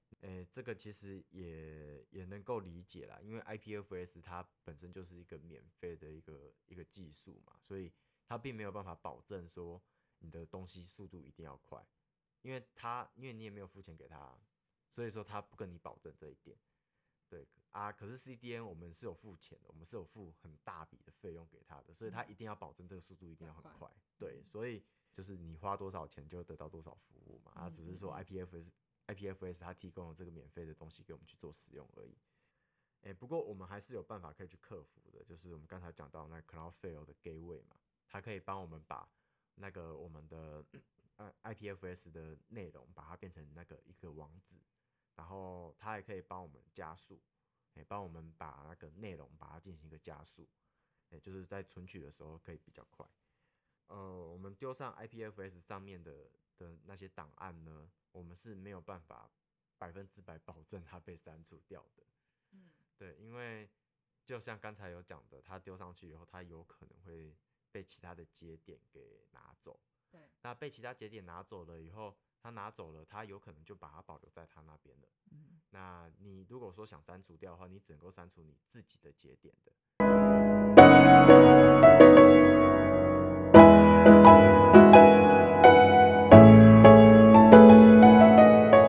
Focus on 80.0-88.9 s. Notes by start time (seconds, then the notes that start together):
Already playing: G#1 G#2 G#3 E4 G#4 B4 D#5 E5
80.77 F#1 F#2 B3 D#4 B4 C#5 D#5 F#5
81.28 B3 D#4 C#5
81.83 E5
82.00 B3 D#4 C#5
82.17 C#5
83.54 E2 E3 G#3 E4 B4 E5 B5
83.59 G#5
84.05 G#3 E4 B4
84.25 E5 G#5 B5
84.73 G#3 E4 F#4
84.93 B4 E5 G#5
85.64 B4 F#5
86.31 A1 A2 A3 G#4 C#5 E5
86.84 A3 G#4 C#5
87.34 A5
87.52 A3 G#4 B4
87.69 G#5
88.03 F#5
88.21 E5
88.38 D#5
88.73 C#5